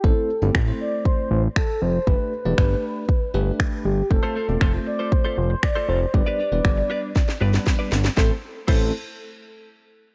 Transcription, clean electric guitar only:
\new Staff \with { instrumentName = "Clean electric guitar" } { \time 4/4 \key a \minor \tempo 4 = 118 r1 | r1 | r16 <a f' a' c''>16 <a f' a' c''>16 r16 <a f' a' c''>8 r16 <a f' a' c''>16 r16 <a f' a' c''>8 r8 <a f' a' c''>16 <a f' a' c''>16 r16 | r16 <d' g' b' d''>16 <d' g' b' d''>16 r8. <d' g' b' d''>8 r8 <d' g' b' d''>8 r16 <d' g' b' d''>8 r16 |
<c' e' a' c''>16 r8. <c' e' a' c''>16 r2 r8. | }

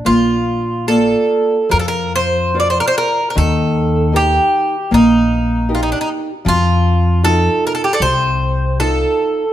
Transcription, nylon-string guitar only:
\new Staff \with { instrumentName = "Nylon-string guitar" } { \time 4/4 \key bes \major \tempo 4 = 76 bes4 <bes f' d''>4 f4 <f' bes' d''>4 | ees4 <ees' g' bes'>4 bes4 <ees' g' bes'>4 | f4 <ees' f' a'>4 c4 <ees' f' a'>4 | }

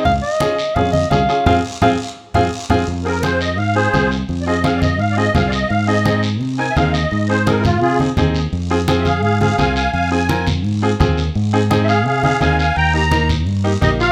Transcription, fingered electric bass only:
\new Staff \with { instrumentName = "Fingered electric bass" } { \clef bass \time 4/4 \key f \minor \tempo 4 = 170 des,8 r4. f,4 c,8 r8 | f,8 r8 f,8 r4 f,8 r8 f,8 | f,2 aes,4 c,4 | f,2 aes,4 c,4 |
aes,2 c4 ees,4 | aes,2 c4 ees,4 | f,2 aes,4 c,4 | f,2 aes,4 ees,4 |
aes,2 c4 ees,4 | ees,2 g,4 bes,,4 | }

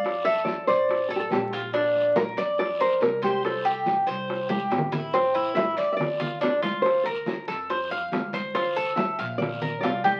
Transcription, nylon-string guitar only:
\new Staff \with { instrumentName = "Nylon-string guitar" } { \time 4/4 \key d \minor \tempo 4 = 141 f''8 e''8 d''8 c''4 a'32 g'32 a'16 g'8. r16 | r4 bes'8 d''8 d''8 c''8 bes'8 g'8 | a'4 r2. | c''4 \tuplet 3/2 { e''4~ e''16 e''16 } d''2 |
c''8 bes'4. r2 | c''4 e''4 d''4 d''4 | }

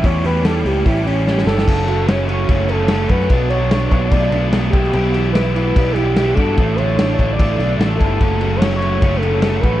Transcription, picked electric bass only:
\new Staff \with { instrumentName = "Picked electric bass" } { \clef bass \time 4/4 \key fis \phrygian \tempo 4 = 147 e,8 e,4 cis,8 a,,4. g,,8 | fis,,2 fis,,4. fis,8 | b,,4. b,,8 b,,8 b,,4 b,,8 | b,,2 b,,4. g,8 |
a,,4. a,,8 a,,8 b,,8 a,,8 g,,8 | fis,,2 fis,,4. a,,8 | }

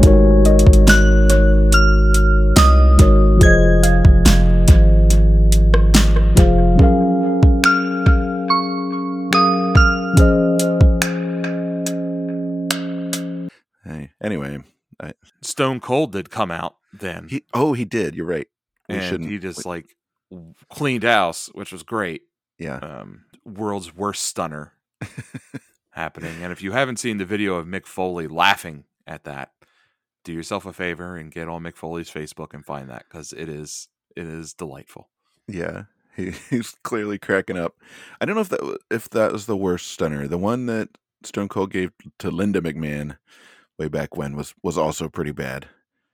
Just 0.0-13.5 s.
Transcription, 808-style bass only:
\new Staff \with { instrumentName = "808-style bass" } { \clef bass \time 4/4 \key ges \lydian \tempo 4 = 71 aes,,8. aes,,2~ aes,,16 c,8 aes,,8 | f,,8. f,,16 f,,8 aes,,2 f,,8 | r1 | r1 | }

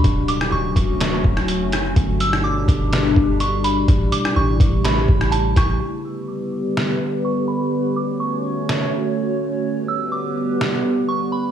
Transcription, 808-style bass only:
\new Staff \with { instrumentName = "808-style bass" } { \clef bass \time 4/4 \key g \lydian \tempo 4 = 125 d,,4 d,,8 d,,4 d,,8. fis,,8. | g,,4. g,,4 g,,4. | a,,8 r8 a,,8 a,,4 a,,4 a,,8 | r1 |
r1 | r1 | }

